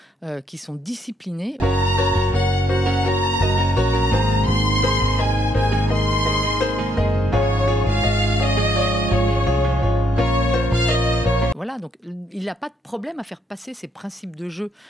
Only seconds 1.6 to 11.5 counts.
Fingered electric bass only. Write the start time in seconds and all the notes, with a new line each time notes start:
1.62 F#1
2.15 F#1
2.33 F#1
3.41 F#1
3.76 A#1
4.12 G#1
4.48 G#1
5.02 G#1
5.55 G#1
6.98 F#1
7.33 G#1
7.87 G#1
8.05 G#1
9.11 G#1
9.47 C2
9.82 G#1
10.18 A#1
10.72 A#1
11.26 A#1